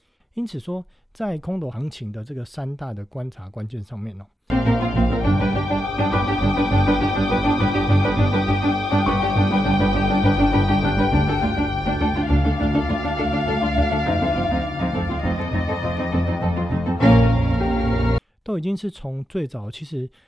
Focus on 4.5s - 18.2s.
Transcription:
Already playing: synth drone A#1, violin section F5 C6 D6 G6
4.51 cello section A#2, viola section C4, violin section C4
4.65 double bass section A#1, cello section A#2, viola section C4, violin section A#4
4.80 cello section A#2, viola section C4, violin section F4
4.94 double bass section A#1, cello section A#2, viola section C4, violin section C4
5.10 cello section A#2, viola section C4, violin section A#4
5.24 double bass section G1, synth drone G1, cello section G2, violin section D4 G5 D6, viola section D4
5.40 cello section G2, viola section D4, violin section B4
5.54 double bass section G1, cello section G2, viola section D4, violin section G4
5.69 cello section G2, viola section D4, violin section D4
5.83 violin section D#6
5.98 cello section G2, viola section D4, violin section D4
6.12 double bass section G1, cello section G2, viola section D4, violin section B4, felt piano D6
6.27 cello section G2, viola section D4, violin section G4
6.41 double bass section G1, cello section G2, viola section D4, violin section D4
6.57 cello section G2, viola section D4, violin section B4
6.71 double bass section G1, cello section G2, violin section D4, viola section D4
6.86 cello section G2, viola section D4, violin section B4
7.00 double bass section G1, cello section G2, viola section D4, violin section G4
7.15 cello section G2, violin section D4, viola section D4
7.30 double bass section G1, cello section G2, viola section D4, violin section B4
7.44 cello section G2, violin section D4, viola section D4
7.59 double bass section G1, cello section G2, viola section D4, violin section B4
7.74 cello section G2, viola section D4, violin section G4
7.88 double bass section G1, cello section G2, viola section D4, violin section D4
8.03 cello section G2, viola section D4, violin section B4
8.17 double bass section G1, synth drone G1, cello section G2, viola section D4, violin section D4 G5
8.33 cello section G2, viola section D4, violin section B4
8.47 double bass section G1, cello section G2, viola section D4, violin section G4
8.62 cello section G2, viola section D4, violin section D4
8.91 cello section G2, violin section D4, viola section D4
9.06 double bass section G1, cello section G2, viola section D4, violin section B4, felt piano C#6
9.21 cello section G2, viola section D4, violin section G4
9.36 double bass section G1, cello section G2, viola section D4, violin section D4
9.50 cello section G2, viola section D4, violin section B4
9.65 double bass section G1, cello section G2, viola section D4, violin section D4
9.79 cello section G2, viola section D4, violin section B4
9.94 double bass section G1, cello section G2, viola section D4, violin section G4
10.09 cello section G2, viola section D4, violin section D4
10.24 double bass section G1, cello section G2, viola section D4, violin section B4
10.37 cello section G2, viola section D4, violin section D4
10.52 double bass section G1, cello section G2, viola section D4, violin section B4
10.68 cello section G2, viola section D4, violin section G4
10.82 double bass section G1, cello section G2, viola section D4, violin section D4, felt piano G4 F#6
10.97 cello section G2, viola section D4, violin section B4
11.12 cello section D2, double bass section D2, synth drone D2, viola section D4, violin section D4 D6
11.27 cello section D2, viola section D4, violin section A4
11.41 double bass section D2, cello section D2, viola section D4, violin section F4
11.56 cello section D2, viola section D4, violin section D4
11.74 violin section A6
11.85 cello section D2, violin section D4, viola section D4
12.00 cello section D2, double bass section D2, viola section D4, violin section A4
12.15 cello section D2, viola section D4, violin section F4
12.29 double bass section D2, cello section D2, violin section D4 F5, viola section D4
12.44 cello section D2, viola section D4, violin section A4
12.59 double bass section D2, cello section D2, viola section D4, violin section D4
12.74 cello section D2, viola section D4, violin section A4
12.89 cello section D2, double bass section D2, viola section D4, violin section F4
13.03 cello section D2, violin section D4, viola section D4
13.18 cello section D2, double bass section D2, viola section D4, violin section A4
13.32 cello section D2, viola section D4, violin section D4
13.47 cello section D2, double bass section D2, viola section D4, violin section A4
13.61 cello section D2, viola section D4, violin section F4
13.76 double bass section D2, cello section D2, violin section D4, viola section D4
13.90 cello section D2, viola section D4, violin section A4
14.05 double bass section F1, cello section F2, synth drone F2, viola section C4, violin section D#4, felt piano D#4 D#5
14.21 cello section F2, viola section C4, violin section A4
14.35 double bass section F1, cello section F2, viola section C4, violin section F4
14.50 cello section F2, viola section C4, violin section D#4
14.79 cello section F2, viola section C4, violin section D#4
14.94 double bass section F1, cello section F2, viola section C4, violin section A4
15.08 cello section F2, viola section C4, violin section F4
15.24 double bass section F1, cello section F2, viola section C4, violin section D#4 D#5
15.38 cello section F2, viola section C4, violin section A4
15.53 double bass section F1, cello section F2, viola section C4, violin section D#4
15.68 cello section F2, viola section C4, violin section A4
15.83 double bass section F1, cello section F2, viola section C4, violin section F4
15.98 cello section F2, viola section C4, violin section D#4
16.12 double bass section F1, cello section F2, viola section C4, violin section A4
16.26 cello section F2, viola section C4, violin section D#4
16.41 double bass section F1, cello section F2, viola section C4, violin section A4
16.56 cello section F2, viola section C4, violin section F4
16.70 double bass section F1, cello section F2, viola section C4, violin section D#4
16.85 cello section F2, viola section C4, violin section A4
17.00 double bass section A#1, synth drone A#1, cello section A#2, french horn section A#3 C#4, viola section C#4, violin section A#4 F5 A#5 F6
17.60 felt piano G4 G5, violin section C#6

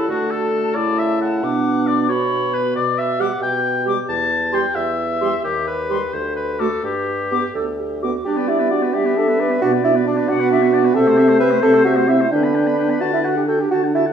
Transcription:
0.08 bassoon D3, french horn A3, clarinet F#4, oboe F#4, flute A5
0.31 oboe A4
0.75 bassoon C#3, clarinet E4, oboe D5, flute A5
0.99 oboe E5
1.21 oboe F#5
1.42 bassoon B2, french horn B3, clarinet D4, flute D6
1.87 oboe D5
2.09 french horn B3, clarinet F#4, oboe C#5, flute B5
2.54 oboe B4
2.75 bassoon B2, oboe D5
2.98 oboe E5
3.19 french horn G3, clarinet G4, oboe F#5, flute D6
3.41 bassoon B2, oboe G5
3.85 french horn G3, clarinet G4, flute D6
4.08 bassoon E2, oboe A5
4.52 french horn G3, clarinet G4, oboe G5, flute C6
4.75 bassoon E2, oboe E5
5.21 french horn G3, clarinet G4, flute C6
5.43 bassoon D#2, oboe G4
5.67 oboe B4
5.90 french horn G3, clarinet G4, flute C6
6.13 bassoon D2, oboe C5
6.36 oboe B4
6.59 french horn A3, clarinet F#4, oboe A4, flute D6
6.83 bassoon G2, oboe G4
7.31 french horn B3, clarinet G4, flute D6
7.55 bassoon D2, clarinet A4
7.79 clarinet G4
8.02 french horn B3, clarinet F#4, flute D6
8.25 french horn G3, clarinet D4, bassoon G4, oboe D5, flute D5
8.37 clarinet B3, oboe B4
8.48 clarinet D4, bassoon E4, oboe D5
8.59 clarinet B3, oboe B4
8.71 clarinet D4, bassoon F#4, oboe D5
8.82 clarinet B3, oboe B4
8.92 french horn G3, clarinet D4, bassoon G4, oboe D5, flute E5
9.04 clarinet B3, oboe B4
9.16 clarinet D4, bassoon A4, oboe D5
9.27 clarinet B3, oboe B4
9.37 clarinet D4, bassoon B4, oboe D5
9.49 clarinet B3, oboe B4
9.60 french horn B2, clarinet D4, bassoon F#4, oboe D5, flute D5
9.71 clarinet B3, oboe B4
9.82 clarinet D4, bassoon E4, oboe D5
9.93 clarinet B3, oboe B4
10.04 clarinet D4, bassoon D4, oboe D5
10.16 clarinet B3, oboe B4
10.27 french horn B2, clarinet D4, bassoon F#4, oboe D5, flute F#5
10.38 clarinet B3, oboe B4
10.49 clarinet D4, oboe D5, flute E5
10.60 clarinet B3, oboe B4
10.70 clarinet D4, flute D5, oboe D5
10.83 clarinet B3, oboe B4
10.95 french horn C3, clarinet C4, bassoon A4, flute C5, oboe E5
11.06 clarinet A3, oboe C5
11.18 clarinet C4, oboe E5
11.28 clarinet A3, oboe C5
11.39 clarinet C4, bassoon B4, oboe E5
11.51 clarinet A3, oboe C5
11.62 french horn C3, clarinet C4, bassoon A4, oboe E5
11.74 clarinet A3, oboe C5
11.85 clarinet C4, bassoon F#4, oboe E5
11.96 clarinet A3, oboe C5
12.07 clarinet C4, bassoon E4, oboe E5
12.19 clarinet A3, oboe C5
12.25 bassoon E4
12.30 french horn D3, clarinet D4, bassoon D4, flute B4, oboe G5
12.42 clarinet B3, oboe B5
12.54 clarinet D4, oboe G5
12.65 clarinet B3, oboe B5
12.76 clarinet D4, oboe G5
12.88 clarinet B3, oboe B5
12.99 french horn D3, clarinet F#4, bassoon F#4, oboe A5
13.11 clarinet D4, bassoon E4
13.23 clarinet F#4, bassoon F#4, oboe F#5
13.36 clarinet D4, bassoon G4
13.48 clarinet F#4, bassoon A4, oboe G5
13.59 clarinet D4, bassoon G4
13.70 french horn D3, clarinet F#4, bassoon F#4, oboe A5
13.83 clarinet D4, oboe F#5
13.94 bassoon E4, clarinet F#4, oboe A5
14.06 clarinet D4, oboe F#5

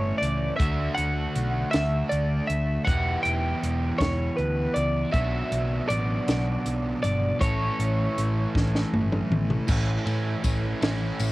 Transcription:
Already playing: picked electric bass G1, distorted electric guitar A2 E3 A3 C#4 E4, overdriven electric guitar A4, clean electric guitar C#5
0.18 picked electric bass C#2, clean electric guitar D5
0.23 closed hi-hat
0.56 picked electric bass D2, distorted electric guitar D3 A3, clean electric guitar E5, kick, closed hi-hat
0.61 distorted electric guitar D4 F#4
0.95 picked electric bass D2, clean electric guitar F#5, closed hi-hat
1.35 picked electric bass B1, closed hi-hat
1.71 picked electric bass D2, clean electric guitar E5, snare, closed hi-hat
2.09 picked electric bass D2, clean electric guitar D5, closed hi-hat
2.47 picked electric bass D2, clean electric guitar E5, closed hi-hat
2.85 picked electric bass E1, distorted electric guitar E3 B3 E4, clean electric guitar F#5, kick, closed hi-hat
2.89 distorted electric guitar G4
3.23 picked electric bass E1, clean electric guitar G5, closed hi-hat
3.63 picked electric bass E1, closed hi-hat
3.98 picked electric bass E1, clean electric guitar C#5, kick, snare, closed hi-hat
4.37 picked electric bass D2, clean electric guitar B4, closed hi-hat
4.74 picked electric bass C#2, clean electric guitar D5, closed hi-hat
5.12 picked electric bass B1, distorted electric guitar B2 F#3 B3 D4 F#4, clean electric guitar E5, kick, closed hi-hat
5.52 picked electric bass B1, closed hi-hat
5.89 picked electric bass A1, clean electric guitar D5, closed hi-hat
6.28 picked electric bass B1, snare, closed hi-hat
6.66 picked electric bass B1, closed hi-hat
7.03 picked electric bass G1, clean electric guitar D5, closed hi-hat
7.40 picked electric bass A1, distorted electric guitar A2 E3 A3 C#4 E4, overdriven electric guitar A4, clean electric guitar C#5, kick, closed hi-hat
7.79 picked electric bass A1, closed hi-hat
8.18 picked electric bass A1, closed hi-hat
8.55 picked electric bass A1, kick, snare
8.75 snare
8.93 picked electric bass G1, high tom
9.12 mid tom
9.31 picked electric bass A1, mid tom
9.50 floor tom
9.68 picked electric bass A1, distorted electric guitar A2 E3 A3 C#4 E4, kick, crash, tambourine
10.06 picked electric bass A2, overdriven electric guitar E3, distorted electric guitar A3 C#4 E4, ride
10.43 picked electric bass A1, distorted electric guitar E3 A3 C#4 E4, kick, ride, tambourine
10.82 picked electric bass A1, distorted electric guitar A2 E3 A3 C#4 E4, snare, ride
11.19 picked electric bass A1, ride, tambourine

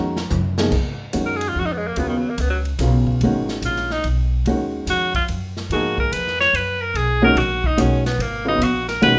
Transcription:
Already playing: upright bass F2, upright piano D#3 G#3 C#4 F#4 A#5
0.17 snare
0.30 upright bass F#2, hi-hat pedal, mid tom
0.58 upright piano F3 A#3 D#4 G#4, snare
0.72 upright bass G#2, kick, crash
1.13 upright bass F#2, upright piano D#3 G#3 C#4 F#4, hi-hat pedal, ride
1.26 tenor saxophone A#4
1.36 tenor saxophone G#4
1.41 ride
1.48 tenor saxophone F4
1.55 upright bass F2, tenor saxophone F#4
1.66 tenor saxophone D#4
1.72 tenor saxophone B3
1.77 tenor saxophone G#3
1.87 tenor saxophone A#3
1.96 upright bass D#2, upright piano C#3 F#3 B3 F4, tenor saxophone B3, ride
2.09 tenor saxophone D#3
2.18 tenor saxophone F#3
2.30 tenor saxophone A#3
2.38 upright bass C#2, tenor saxophone B3, hi-hat pedal, ride
2.50 tenor saxophone F#3
2.65 ride
2.79 upright bass B1, upright piano C#3 F#3 B3 F4, snare, hi-hat pedal, ride
3.07 kick
3.21 upright bass G#1, upright piano D#3 G#3 C#4 F#4, ride
3.49 snare
3.62 upright bass A#1, tenor saxophone F4, hi-hat pedal, ride
3.76 snare
3.90 tenor saxophone D#4, snare
4.04 upright bass B1, ride
4.45 upright bass D#2, upright piano D#3 G#3 C#4 F#4, ride
4.86 upright bass F2, tenor saxophone F#4, snare, hi-hat pedal, ride
5.15 tenor saxophone F4, kick, ride
5.28 upright bass F#2, ride
5.57 snare
5.70 upright bass G#2, upright piano F3 A#3 D#4 G#4, tenor saxophone F#4, ride
5.98 tenor saxophone A#4, kick
6.12 upright bass F2, tenor saxophone B4, hi-hat pedal, ride
6.27 snare
6.40 tenor saxophone C#5, snare
6.53 upright bass F#2, tenor saxophone B4, ride
6.81 tenor saxophone A#4
6.94 upright bass B1, tenor saxophone G#4, ride
7.22 upright piano D#3 G#3 C#4 F#4, tenor saxophone A#4
7.35 upright bass A#1, tenor saxophone F#4, ride
7.64 tenor saxophone D#4, kick
7.77 upright bass B1, upright piano D#3 G#3 C#4 F#4, tenor saxophone C#4, hi-hat pedal, ride
8.06 tenor saxophone B3, snare, ride
8.18 upright bass G#1, tenor saxophone A#3, ride
8.45 upright piano C#3 F#3 B3 F4, tenor saxophone D#4
8.59 upright bass A#1, hi-hat pedal, ride
8.63 tenor saxophone F#4
8.88 tenor saxophone A#4, snare, ride
9.02 upright bass B1, upright piano D#3 G#3 C#4 F#4, tenor saxophone B4, ride

